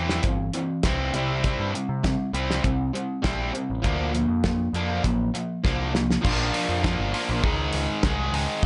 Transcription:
Already playing: picked electric bass E2, distorted electric guitar E3 C4 E4
0.09 snare
0.23 picked electric bass G1, distorted electric guitar E3 C4, kick, closed hi-hat
0.54 distorted electric guitar E3 C4, closed hi-hat
0.83 picked electric bass C2, distorted electric guitar E3 C4 E4, kick, snare, closed hi-hat
1.13 picked electric bass C2, distorted electric guitar G3 C4 E4, closed hi-hat
1.44 distorted electric guitar G3 C4 E4, kick, closed hi-hat
1.59 picked electric bass G2
1.74 distorted electric guitar G3 C4, closed hi-hat
1.89 picked electric bass C3
2.04 distorted electric guitar G3 C4, kick, snare, closed hi-hat
2.33 picked electric bass C2, distorted electric guitar G3 C4 E4, closed hi-hat
2.51 snare
2.63 picked electric bass C2, distorted electric guitar G3 C4, kick, closed hi-hat
2.94 distorted electric guitar G3 C4, closed hi-hat
3.23 picked electric bass A#1, distorted electric guitar G3 C4 E4, kick, snare, closed hi-hat
3.54 distorted electric guitar G3 C4, closed hi-hat
3.70 picked electric bass A1
3.83 picked electric bass D2, distorted electric guitar F3 A#3 D4, kick, closed hi-hat
3.99 picked electric bass D2
4.13 distorted electric guitar F3 A#3, closed hi-hat
4.28 picked electric bass F2
4.44 distorted electric guitar F3 A#3, kick, snare, closed hi-hat
4.73 picked electric bass F2, distorted electric guitar F3 A#3 D4, closed hi-hat
5.04 picked electric bass A1, distorted electric guitar F3 A#3, kick, closed hi-hat
5.34 distorted electric guitar F3 A#3, closed hi-hat
5.64 picked electric bass C2, distorted electric guitar F3 A#3 D4, kick, snare
5.93 distorted electric guitar F3 A#3, snare
6.11 snare
6.21 picked electric bass A#1, distorted electric guitar F3 A#3 D4 F4, kick
6.26 crash
6.54 open hi-hat
6.69 picked electric bass F2
6.82 distorted electric guitar F3 A#3 D4 F4, kick, snare
6.99 picked electric bass G1
7.12 distorted electric guitar F3 A#3 D4 F4, open hi-hat
7.29 picked electric bass A#1
7.42 picked electric bass C#2, distorted electric guitar D#3 G#3 D#4 G#4, kick
7.73 picked electric bass C#2, open hi-hat
8.03 picked electric bass C2, distorted electric guitar D#3 G#3 D#4 G#4, kick, snare
8.33 picked electric bass C#2, distorted electric guitar D#3 G#3 D#4 G#4, open hi-hat

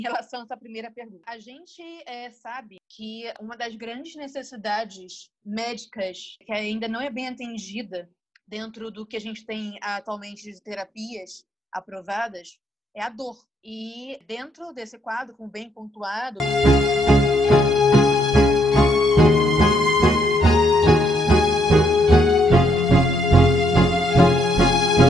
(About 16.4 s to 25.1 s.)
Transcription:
Already playing: harp C#3 G#3 C#4 F4, violin section F5
16.43 harp G#4
16.64 double bass section C#2, cello section C#3, viola section G#3 F4, harp C#4, violin section G#4 G#5
16.86 harp C#5
17.07 double bass section C#2, cello section C#3, viola section G#3 F4, harp G#4, violin section G#4 G#5
17.29 harp C#4
17.49 double bass section C#2, harp C#3, cello section C#3, viola section G#3 F4, violin section G#4 G#5
17.71 harp G#3
17.92 double bass section C#2, cello section C#3, viola section G#3 F4, harp C#4, violin section G#4 G#5
18.14 harp G#4
18.35 double bass section C#2, cello section C#3, viola section G#3 F4, harp C#4, violin section G#4 G#5
18.55 harp C#5
18.75 double bass section C#2, cello section C#3, viola section G#3 F4, violin section G#4 G#5 C#6, harp G#4
18.97 harp C#4
19.16 double bass section D#2, cello section D#2, harp D#3, timpani D#3, viola section G#3 F#4, violin section G#4 G#5 C6
19.38 harp D#4
19.59 double bass section D#2, cello section D#2, viola section G#3 F#4, harp G#3, violin section G#4 G#5
19.80 harp F#4
20.01 cello section D#2, double bass section D#2, viola section G#3 F#4, harp G#4, violin section G#4 G#5
20.22 harp F#4
20.43 double bass section D#2, cello section D#2, viola section G#3 F#4, harp G#4, violin section G#4 G#5 A#5
20.65 harp F#4
20.86 double bass section D#2, cello section D#2, harp D#3, viola section G#3 F#4, violin section G#4 G#5
21.08 harp D#4
21.28 cello section D#2, double bass section D#2, viola section G#3 F#4, violin section G#4 G#5
21.50 harp F#4
21.69 double bass section D#2, cello section D#2, viola section G#3 F#4, harp G#4, violin section G#4 G#5
21.91 harp F#4
22.10 double bass section D#2, cello section D#2, viola section G#3 F#4, harp G#4, violin section G#4 F#5 G#5
22.31 harp F#4
22.51 double bass section F1, cello section F2, harp F3, viola section C#4 F4, violin section G#4 F5
22.71 harp C#4
22.91 double bass section F1, cello section F2, viola section C#4 F4, harp F4, violin section G#4 F5
23.11 harp G#4
23.32 double bass section F1, cello section F2, viola section C#4 F4, violin section G#4 F5, harp C#5
23.53 harp F5
23.74 double bass section F1, cello section F2, viola section C#4 F4, violin section G#4 F5, harp C#5
23.96 harp G#4
24.17 double bass section F1, cello section F2, harp F3, viola section C#4 F4, violin section G#4 F5 G#5
24.38 harp C#4
24.58 double bass section F1, cello section F2, viola section C#4 F4, harp F4, violin section G#4 F5
24.79 harp G#4
24.98 double bass section F1, cello section F2, viola section C#4 F4, violin section G#4 F5, harp C#5

